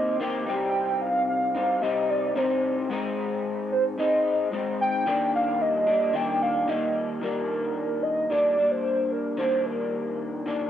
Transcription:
Already playing: clean electric guitar D#3 A#3 C4 G4, soft synth lead D#5
0.20 clean electric guitar D#3 A#3 C4 G4
0.46 clean electric guitar C3 G3 C4 D#4, soft synth lead G5
1.02 soft synth lead F5
1.28 soft synth lead F5
1.55 clean electric guitar G3 C4 D#4
1.82 clean electric guitar C3 G3 C4 D#4, soft synth lead D#5
2.10 soft synth lead D5
2.36 clean electric guitar C3 G3 C4 D#4, soft synth lead C5
2.89 clean electric guitar G#2 G#3 C4 D#4
3.72 soft synth lead C5
3.98 clean electric guitar G#2 G#3 C4 D#4, soft synth lead D#5
4.52 clean electric guitar G#2 G#3 C4 D#4
4.81 soft synth lead G5
5.06 clean electric guitar D#3 G3 A#3 D4
5.35 soft synth lead F5
5.62 soft synth lead D#5
5.87 clean electric guitar G3 A#3 D4
6.13 clean electric guitar D#3 G3 A#3 D4, soft synth lead G5
6.42 soft synth lead F5
6.68 clean electric guitar D#3 G3 A#3, soft synth lead D#5
7.21 clean electric guitar D#3 G3 A#3, soft synth lead A#4
7.25 clean electric guitar D4
8.03 soft synth lead D#5
8.30 clean electric guitar D#3 G3 A#3 D4, soft synth lead D5
8.57 clean electric guitar G3 A#3 D4
8.71 soft synth lead C5
9.12 soft synth lead A#4
9.37 clean electric guitar D#3 G3 A#3, soft synth lead C5
9.41 clean electric guitar D4
9.66 soft synth lead A#4
10.46 clean electric guitar D#3 G3 A#3 D4

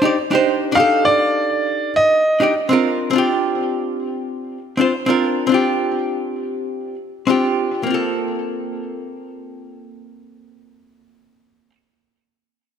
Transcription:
Already playing: grand piano C5
0.02 hollow-body jazz guitar D4 D#4 G4 D5
0.31 hollow-body jazz guitar D4 D#4 G4 C5
0.72 hollow-body jazz guitar D4 D#4, grand piano F5
0.77 hollow-body jazz guitar G4 A4
1.05 grand piano D5
1.96 grand piano D#5
2.40 hollow-body jazz guitar D4 D#4 G4 D5
2.69 hollow-body jazz guitar C4 D4 F4 A#4
3.11 hollow-body jazz guitar C4 D4
3.16 hollow-body jazz guitar F4 G4
4.77 hollow-body jazz guitar C4 D4 F4 C5
5.06 hollow-body jazz guitar C4 D4 F4 A#4
5.47 hollow-body jazz guitar C4 D4
5.52 hollow-body jazz guitar F4 G4
7.27 hollow-body jazz guitar C4 D4 F4 G4
7.83 hollow-body jazz guitar A#3 C4
7.90 hollow-body jazz guitar F4 A4

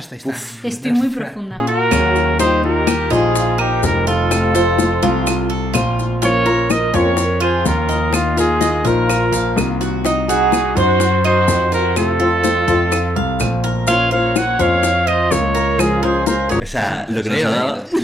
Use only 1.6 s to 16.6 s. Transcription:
Already playing: grand piano A#2
1.67 cuban tres F#4, violin section F#4, trumpet A#4
1.91 grand piano D#2, nylon-string guitar F#3 A#3 C#4 G#4, cuban tres C#4, high bongo, low bongo, claves, maracas
2.16 high bongo, maracas
2.39 nylon-string guitar D#3 G3 D#4 F4, cuban tres D#4, violin section G4, trumpet C5, high bongo, maracas
2.63 nylon-string guitar G3 D#4 F4, violin section G4, trumpet A#4, high bongo
2.87 nylon-string guitar D#3 G3 D#4 F4, cuban tres G4, high bongo, claves, maracas
3.10 grand piano A#1, nylon-string guitar G3 D#4 F4, cuban tres D#4, violin section F4, trumpet G#4, high bongo, maracas
3.35 muted nylon-string guitar stroke, high bongo, maracas
3.58 violin section D#4, trumpet G4, cuban tres A#4, claves
3.82 grand piano F1, nylon-string guitar D#3 G3 D#4 F4, violin section G4, trumpet A#4, high bongo, low bongo, maracas
4.07 cuban tres F4, violin section F4, trumpet A4, high bongo, maracas
4.30 nylon-string guitar C3 F3 A3 C4 F4, high bongo, claves, maracas
4.54 nylon-string guitar F3 A3 C4 F4, cuban tres C5, high bongo, maracas
4.78 nylon-string guitar F3 A3 C4 F4, high bongo, maracas
5.02 grand piano C2, nylon-string guitar F3 A3 C4 F4, cuban tres F4, high bongo, maracas
5.27 muted nylon-string guitar stroke, high bongo, claves, maracas
5.50 cuban tres A4
5.74 grand piano A#1, nylon-string guitar F3 A3 C4, cuban tres F4, high bongo, low bongo, claves, maracas
5.78 nylon-string guitar F4
5.99 high bongo, maracas
6.22 nylon-string guitar F3 A#3 C#4 F4, cuban tres F4, violin section A#4, trumpet C#5, high bongo, maracas
6.46 nylon-string guitar A#3 C#4 F4, cuban tres A#4, high bongo
6.69 nylon-string guitar F3 A#3 C#4, violin section A#4, trumpet D#5, high bongo, claves, maracas
6.94 grand piano F2, nylon-string guitar A#3 C#4 F4, violin section A#4, cuban tres C#5, trumpet C#5, high bongo, maracas
7.17 muted nylon-string guitar stroke, high bongo, maracas
7.40 cuban tres F4, violin section G#4, trumpet C5, claves
7.64 grand piano D#2, nylon-string guitar F3 A#3 C#4 F4, violin section F4, trumpet A#4, high bongo, low bongo, maracas
7.89 cuban tres D#5, high bongo, maracas
8.11 nylon-string guitar D#3 A#3 D#4 F4, violin section A#3, trumpet F4, high bongo, claves, maracas
8.36 nylon-string guitar A#3 D#4 F4, violin section F4, trumpet G#4, cuban tres A#4, high bongo, maracas
8.61 nylon-string guitar D#3 A#3 F4, cuban tres D#5, high bongo, maracas
8.85 grand piano A#1, nylon-string guitar A#3 D#4 F4, violin section F4, cuban tres A#4, trumpet A#4, high bongo, maracas
9.10 muted nylon-string guitar stroke, high bongo, claves, maracas
9.31 grand piano A#1, cuban tres F5, maracas
9.56 grand piano C2, nylon-string guitar D#3 A#3 D#4 F4, high bongo, low bongo, claves, maracas
9.81 cuban tres F#4, high bongo, maracas
10.04 nylon-string guitar C4 D#4 F#4, cuban tres D#4, high bongo, maracas
10.28 violin section D#4, nylon-string guitar D#4 F#4, cuban tres F#4, trumpet G#4, high bongo, maracas
10.52 nylon-string guitar C4 D#4 F#4, high bongo, claves, maracas
10.75 grand piano F#2, nylon-string guitar D#4 F#4, violin section F#4, cuban tres C5, trumpet C5, high bongo, maracas
10.99 muted nylon-string guitar stroke, high bongo, maracas
11.24 cuban tres D#4, violin section F#4, trumpet C5, claves
11.48 grand piano F2, nylon-string guitar C4 D#4 F#4, high bongo, low bongo, maracas
11.72 violin section F#4, trumpet A#4, cuban tres C5, high bongo, maracas
11.96 nylon-string guitar C3 F3 A3 C4 F4, violin section F4, trumpet A4, high bongo, claves, maracas
12.19 nylon-string guitar F3 A3 C4 F4, cuban tres A4, high bongo
12.43 nylon-string guitar F3 A3 C4 F4, cuban tres C5, high bongo, maracas
12.67 grand piano F2, nylon-string guitar F3 A3 C4 F4, cuban tres A4, high bongo, maracas
12.92 muted nylon-string guitar stroke, high bongo, claves, maracas
13.16 grand piano C2, cuban tres F5
13.40 grand piano A#1, nylon-string guitar F3 A3 C4 F4, high bongo, low bongo, claves, maracas
13.64 cuban tres A#4, high bongo, maracas
13.87 nylon-string guitar F3 A#3 C#4 F4 C5, cuban tres F4, violin section C#5, trumpet F5, high bongo, maracas
14.11 nylon-string guitar A#3 C#4 F4 C5, cuban tres A#4, violin section C#5, trumpet F5, high bongo
14.36 nylon-string guitar A#3 C#4 F4 C5, violin section C#5, trumpet F#5, high bongo, claves, maracas
14.59 grand piano F2, nylon-string guitar A#3 C#4 F4 C5, cuban tres C#5, violin section C#5, trumpet F5, high bongo, maracas
14.83 muted nylon-string guitar stroke, high bongo, maracas
15.07 cuban tres F4, violin section C5, trumpet D#5, claves
15.30 grand piano C#2, nylon-string guitar A#3 C#4 F4, violin section A#4, trumpet C#5, high bongo, low bongo, maracas
15.55 cuban tres A#4, high bongo, maracas
15.78 nylon-string guitar C#3 F3 G#3 C#4 F4 A#4, violin section F4, trumpet G#4, high bongo, claves, maracas
16.02 nylon-string guitar F3 G#3 C#4 F4 A#4, cuban tres G#4, violin section G#4, trumpet C5, high bongo
16.26 nylon-string guitar G#3 C#4 F4 A#4, violin section G#4, cuban tres A#4, trumpet C5, high bongo, maracas
16.49 grand piano G#1, nylon-string guitar F3 G#3 C#4 F4 A#4, cuban tres G#4, trumpet C#5, high bongo, maracas
16.54 violin section A#4

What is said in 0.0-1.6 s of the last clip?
Tan- estoy muy profunda.